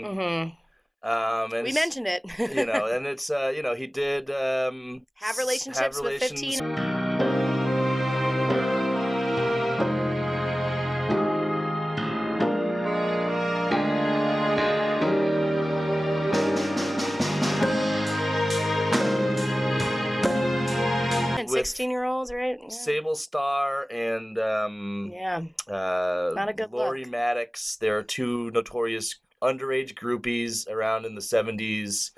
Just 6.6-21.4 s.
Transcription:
Already playing: D#2 D#3 A#3 D#4 G4 A#4 D#5 G5 C#6
6.76 B1
7.18 C2 C3 A#3 C#4 G4 A#4 C5 C6
7.23 A#3 D#4
7.64 C4 D#4 G4 C5
8.48 C2 C3 A#3 C4 E4 G4 C5 E5 C6
8.52 E4
8.95 A#3 E4 G4 A#4
9.37 E1
9.78 F1 G#3 C4 D#4 F4 G#4 C5 D#5 F5
9.83 G#4
11.09 G#1 G#3 D#4 F4 G4
11.18 G#4
11.97 A1
12.40 A#1 A#2 G#3 D4 F4 A#4 D5 A#5
12.85 G#3 G#4
13.28 A#3 A#4
13.70 D2 G#3 D4 F4 G#4 G5
14.57 D2
15.00 D#2 D#3 F#3 A#3 C#4 D#4 G4 A#4 D#5 G5
15.04 G3
16.31 G2 G3 C#4 D#4 A#4, snare
16.55 snare
16.76 snare
16.98 snare
17.19 G1 C4 D#4, snare
17.23 G#4
17.42 snare
17.61 G#1 G#2 G#3 C4 D#4 G#4 C5 D#5 C6, kick, crash
18.06 D#4, closed hi-hat
18.11 A#4
18.50 closed hi-hat
18.91 C2 G#3 C4 D#4 A#4, snare, clap, closed hi-hat
18.97 C5
19.37 C4 D#4 G#4, closed hi-hat
19.80 E1, kick, closed hi-hat
20.23 F1 G#3 C4 F4 C5 F5, kick, closed hi-hat
20.27 G#4 C5
20.67 F4 A#4, closed hi-hat
21.11 closed hi-hat

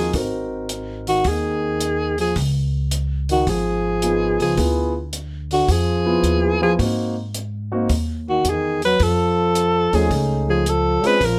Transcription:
Already playing: D#2 F3 C4 D#4 F#4 A#4
0.00 G#4
0.13 G#1 C4 D#4 F#4 A#4, kick, open hi-hat
0.69 closed hi-hat
1.07 D#3 F#4, open hi-hat
1.24 D#2 D#3 G#4, kick, open hi-hat
1.81 closed hi-hat
2.18 F3 G#4, open hi-hat
2.36 C#2, kick, open hi-hat
2.91 closed hi-hat
3.29 D#3 F#4, open hi-hat
3.47 G#1 F3 G#4, kick, open hi-hat
4.02 B3 D#4 F4 G#4, closed hi-hat
4.40 C#2 F3 G#4, open hi-hat
4.57 D2 B3 E4 F4 G#4, kick, open hi-hat
5.13 closed hi-hat
5.51 D3 F#4, open hi-hat
5.68 F2 F3 G#4, kick, open hi-hat
6.06 B3 E4 F4 G#4
6.23 D#2, closed hi-hat
6.61 F3 G#4
6.79 G#2 A#3 C4 D#4 F#4, kick, open hi-hat
7.34 closed hi-hat
7.72 A#3 C4 D#4 F#4
7.89 D#2, kick, open hi-hat
8.29 D#3 F#4
8.44 E2 D#3, closed hi-hat
8.49 G#4
8.82 F#3 B4, open hi-hat
9.00 F2 F3 A4, kick, open hi-hat
9.55 closed hi-hat
9.93 D#2 F3 A3 C#4 D#4 G#4, open hi-hat
10.11 C#2, kick, open hi-hat
10.48 F3 G#4
10.66 F3 A4, closed hi-hat
11.03 G#3 C4 C#4 F4 G#4 B4, muted upright bass stroke, open hi-hat
11.21 A#1 F3 A#4, kick, open hi-hat

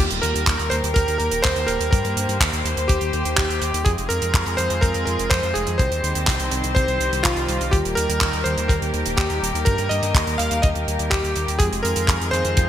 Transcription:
0.00 D#3 G3 A#3 G4 A#4
0.11 D#1, closed hi-hat
0.22 D#2 A#4, closed hi-hat
0.35 D#2, closed hi-hat
0.47 D#2, kick, clap, closed hi-hat
0.59 D#2, closed hi-hat
0.70 D#2 C5, closed hi-hat
0.84 D#2, closed hi-hat
0.94 D#2 A#4, kick, closed hi-hat
1.08 D#2, closed hi-hat
1.18 D#2 A#4, closed hi-hat
1.31 D#1, closed hi-hat
1.42 D#2 C5, kick, clap, closed hi-hat
1.56 D#2, closed hi-hat
1.67 D#1 A#4, closed hi-hat
1.80 D#2, closed hi-hat
1.91 G2 A#4 C5, kick, closed hi-hat
2.05 G2, closed hi-hat
2.17 G2, closed hi-hat
2.29 G2, closed hi-hat
2.41 D#2, kick, clap, closed hi-hat
2.53 D#2, closed hi-hat
2.65 D#2, closed hi-hat
2.77 D#2, closed hi-hat
2.88 D#2 G4, kick, closed hi-hat
3.01 D#2, closed hi-hat
3.13 D#2, closed hi-hat
3.25 D#2, closed hi-hat
3.36 D#2 G4, kick, clap, closed hi-hat
3.50 D#2, closed hi-hat
3.62 D#2, closed hi-hat
3.74 D#2, closed hi-hat
3.85 F2 G#3 C4 F4 G#4, kick, closed hi-hat
3.98 F1, closed hi-hat
4.09 F2 A#4, closed hi-hat
4.22 F2, closed hi-hat
4.34 F2, kick, clap, closed hi-hat
4.46 F2, closed hi-hat
4.57 F2 C5, closed hi-hat
4.70 F2, closed hi-hat
4.81 F2 A#4, kick, closed hi-hat
4.94 F2, closed hi-hat
5.05 F2 A#4, closed hi-hat
5.19 F1, closed hi-hat
5.30 F2 C5, kick, clap, closed hi-hat
5.43 F2, closed hi-hat
5.54 F1 G#4, closed hi-hat
5.67 F2, closed hi-hat
5.78 C2 G3 C4 G4 C5, kick, closed hi-hat
5.91 D#2, closed hi-hat
6.04 D#2, closed hi-hat
6.15 D#2, closed hi-hat
6.27 C2, kick, clap, closed hi-hat
6.40 C2, closed hi-hat
6.51 C2, closed hi-hat
6.64 C2, closed hi-hat
6.75 C2 C5, kick, closed hi-hat
6.88 C2, closed hi-hat
7.00 C2, closed hi-hat
7.12 C2, closed hi-hat
7.23 C2 F4, kick, clap, closed hi-hat
7.37 C2, closed hi-hat
7.49 C2, closed hi-hat
7.61 C2, closed hi-hat
7.71 D#2 A#3 G4 A#4, kick, closed hi-hat
7.85 D#1, closed hi-hat
7.95 D#2 A#4, closed hi-hat
8.09 D#2, closed hi-hat
8.21 D#2, kick, clap, closed hi-hat
8.33 D#2, closed hi-hat
8.44 D#2 C5, closed hi-hat
8.57 D#2, closed hi-hat
8.68 D#2 A#4, kick, closed hi-hat
8.82 D#2, closed hi-hat
8.94 D#2, closed hi-hat
9.06 D#1, closed hi-hat
9.17 D#2 G4, kick, clap, closed hi-hat
9.30 D#2, closed hi-hat
9.42 D#1, closed hi-hat
9.54 D#2, closed hi-hat
9.65 G2 A#4, kick, closed hi-hat
9.78 G2, closed hi-hat
9.89 G2 D#5, closed hi-hat
10.03 G2, closed hi-hat
10.15 D#2, kick, clap, closed hi-hat
10.27 D#2, closed hi-hat
10.38 D#2 F5, closed hi-hat
10.51 D#2, closed hi-hat
10.62 D#2 D#5, kick, closed hi-hat
10.75 D#2, closed hi-hat
10.88 D#2, closed hi-hat
10.99 D#2, closed hi-hat
11.10 D#2 G4, kick, clap, closed hi-hat
11.24 D#2, closed hi-hat
11.36 D#2, closed hi-hat
11.48 D#2, closed hi-hat
11.59 F2 D#3 G#3 C4 F4 G#4, kick, closed hi-hat
11.72 F1, closed hi-hat
11.83 F2 A#4, closed hi-hat
11.96 F2, closed hi-hat
12.08 F2, kick, clap, closed hi-hat
12.21 F2, closed hi-hat
12.31 F2 C5, closed hi-hat
12.45 F2, closed hi-hat
12.57 F2, kick, closed hi-hat

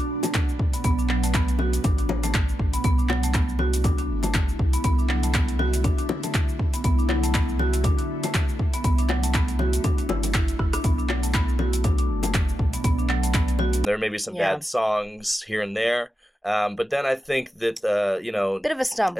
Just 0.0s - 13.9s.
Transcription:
Already playing: B2 B3 D4
0.23 A3, closed hi-hat, high bongo, low bongo, cabasa
0.34 kick, clap, closed hi-hat, low bongo, cabasa
0.49 cabasa
0.59 kick
0.73 B3, closed hi-hat, cabasa
0.84 B1 B3, kick, closed hi-hat, cabasa
0.99 D4, cabasa
1.09 F#3, clap
1.24 A3, closed hi-hat, cabasa
1.34 B3, kick, clap, closed hi-hat, cabasa
1.48 closed hi-hat, cabasa
1.59 F#4, low bongo
1.73 closed hi-hat, cabasa
1.84 A1 D4, kick, closed hi-hat, low bongo, cabasa
1.98 D4, closed hi-hat, cabasa
2.09 high bongo, low bongo
2.23 A3, closed hi-hat, low bongo, cabasa
2.34 A1, kick, clap, closed hi-hat, cabasa
2.49 cabasa
2.59 A1, kick
2.73 B3, closed hi-hat, cabasa
2.84 C2 D3 A3 B3 E4, kick, closed hi-hat, cabasa
2.99 D4, cabasa
3.09 F#3, clap, high bongo
3.23 A3, closed hi-hat, cabasa
3.34 B3, kick, clap, closed hi-hat, cabasa
3.49 cabasa
3.59 F#4, low bongo
3.73 closed hi-hat, cabasa
3.84 D4, kick, closed hi-hat, low bongo, cabasa
3.98 D4, closed hi-hat, cabasa
4.09 G1
4.23 A3, closed hi-hat, high bongo, low bongo, cabasa
4.34 kick, clap, closed hi-hat, low bongo, cabasa
4.49 cabasa
4.59 C2, kick
4.73 B3, closed hi-hat, cabasa
4.84 C2 B3, kick, closed hi-hat, cabasa
4.99 D4, cabasa
5.09 F#3, clap
5.23 A3, closed hi-hat, cabasa
5.34 B3, kick, clap, closed hi-hat, cabasa
5.48 closed hi-hat, cabasa
5.59 F#4, low bongo
5.74 closed hi-hat, cabasa
5.84 D4, kick, closed hi-hat, low bongo, cabasa
5.98 D4, closed hi-hat, cabasa
6.09 high bongo, low bongo
6.23 A3, closed hi-hat, low bongo, cabasa
6.34 kick, clap, closed hi-hat, cabasa
6.49 cabasa
6.59 kick
6.74 B3, closed hi-hat, cabasa
6.84 C2 B3, kick, closed hi-hat, cabasa
6.99 D4, cabasa
7.09 F#3, clap, high bongo
7.24 A3, closed hi-hat, cabasa
7.34 B3, kick, clap, closed hi-hat, cabasa
7.49 cabasa
7.59 F#4, low bongo
7.74 closed hi-hat, cabasa
7.84 D4, kick, closed hi-hat, low bongo, cabasa
7.99 D4, closed hi-hat, cabasa
8.23 A3, closed hi-hat, high bongo, low bongo, cabasa
8.34 kick, clap, closed hi-hat, low bongo, cabasa
8.49 cabasa
8.59 kick
8.74 B3, closed hi-hat, cabasa
8.84 C2 B3, kick, closed hi-hat, cabasa
8.98 D4, closed hi-hat, cabasa
9.09 F#3, clap, high bongo
9.23 A3, closed hi-hat, cabasa
9.34 B3, kick, clap, closed hi-hat, cabasa
9.48 closed hi-hat, cabasa
9.59 F#4, low bongo
9.73 closed hi-hat, cabasa
9.84 D4, kick, closed hi-hat, low bongo, cabasa
9.98 D4, closed hi-hat, cabasa
10.09 G1 E4, high bongo, low bongo
10.23 closed hi-hat, low bongo, cabasa
10.34 E4, kick, clap, closed hi-hat, cabasa
10.48 closed hi-hat, cabasa
10.59 G1 E4, kick, cross-stick
10.73 D4, cross-stick, closed hi-hat, cabasa
10.84 B1 B2 B3 D4, kick, closed hi-hat, cabasa
10.98 D4, cabasa
11.09 F#3, clap, high bongo
11.23 A3, closed hi-hat, cabasa
11.34 B3, kick, clap, closed hi-hat, cabasa
11.49 cabasa
11.59 F#4, low bongo
11.73 closed hi-hat, cabasa
11.84 D4, kick, closed hi-hat, low bongo, cabasa
11.98 D4, closed hi-hat, cabasa
12.09 F#1
12.23 A3, closed hi-hat, high bongo, low bongo, cabasa
12.34 kick, clap, closed hi-hat, low bongo, cabasa
12.49 cabasa
12.59 B1, kick
12.73 B3, closed hi-hat, cabasa
12.84 B1 B3, kick, closed hi-hat, cabasa
12.99 D4, cabasa
13.09 F#3, clap
13.23 A3, closed hi-hat, cabasa
13.34 B3, kick, clap, closed hi-hat, cabasa
13.48 closed hi-hat, cabasa
13.59 F#4, low bongo
13.73 closed hi-hat, cabasa

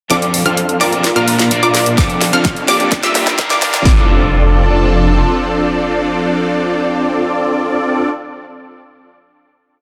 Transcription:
0.10 F1 F3 C4 D4 F4 A4 D5 D6, snare, closed hi-hat, riser
0.22 closed hi-hat
0.34 open hi-hat
0.45 F2 F3 C4 D4 F4 A4 F5 F6, closed hi-hat
0.57 closed hi-hat
0.69 closed hi-hat
0.80 A#1 C4 D4 F4 A4 A#4 D5 D6, snare, open hi-hat
0.93 closed hi-hat
1.04 A#3 D4 F4, snare, closed hi-hat
1.15 A#1 A#2 A#3 D4 F4 A#4 F5 F6, closed hi-hat
1.28 open hi-hat
1.39 snare, closed hi-hat
1.50 A#2 A#3 D4 F4 D5, closed hi-hat
1.63 A#1 F4 A#4 D5 D6, closed hi-hat
1.74 snare, open hi-hat
1.86 closed hi-hat
1.97 F1 F3 C4 D4 F4 A4 D5 D6, kick, snare, closed hi-hat
2.10 closed hi-hat
2.21 snare, open hi-hat
2.32 F2 F3 C4 D4 F4 A4 F5 F6, closed hi-hat
2.45 kick, snare, closed hi-hat
2.56 closed hi-hat
2.68 G1 A#3 C4 D4 F4 G4 A4 D5 D6, snare, open hi-hat
2.80 closed hi-hat
2.92 G3 F4 A#4, kick, snare, closed hi-hat
3.03 G1 G2 A#3 D4 F4 G4 E5 E6, snare, closed hi-hat
3.15 snare, open hi-hat
3.27 snare, closed hi-hat
3.38 G2 A#3 D4 F4 A#4, kick, snare, closed hi-hat
3.50 G2 A#3 D4 F4 G4 D5 D6, snare, closed hi-hat
3.62 snare, open hi-hat
3.74 snare, closed hi-hat
3.84 F1 F3 C4 D4 F4 A4 D5 D6, kick, snare, impact

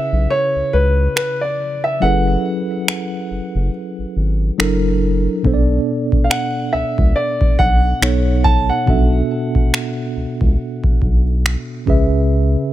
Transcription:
Already playing: C#3 C#4 E4 G#4 B4 E5
0.13 B1
0.30 C#5
0.56 C#2
0.73 C#2 B4
1.16 B4, finger snap
1.41 D5
1.84 E5
2.00 F#1 F#3 C#4 E4 G#4 A4 F#5
2.04 B4
2.88 finger snap
3.31 F#1
3.55 F#1
3.98 G#1
4.16 G#1
4.58 F#1 F#3 D4 E4 A4 A#4, finger snap
5.43 B1 B2 B3 D4 A4, kick
5.47 C5
5.54 D5
6.12 kick
6.24 F5
6.30 F#5, finger snap
6.73 C#2 E5
6.98 C#2, kick
7.16 D5
7.41 B1, kick
7.59 B1 F#5, kick
8.01 B1 B2 B3 D#4 A4 C#5, finger snap
8.44 A5, kick
8.69 F#5
8.86 B1 B2 B3 D4 F#4 A4, kick
8.90 E5
9.55 kick
9.74 finger snap
10.16 C#2
10.41 C#2, kick
10.84 B1, kick
11.02 B1, kick
11.46 finger snap
11.86 C#2 C#3 C#4 G#4 B4, kick
11.90 E5

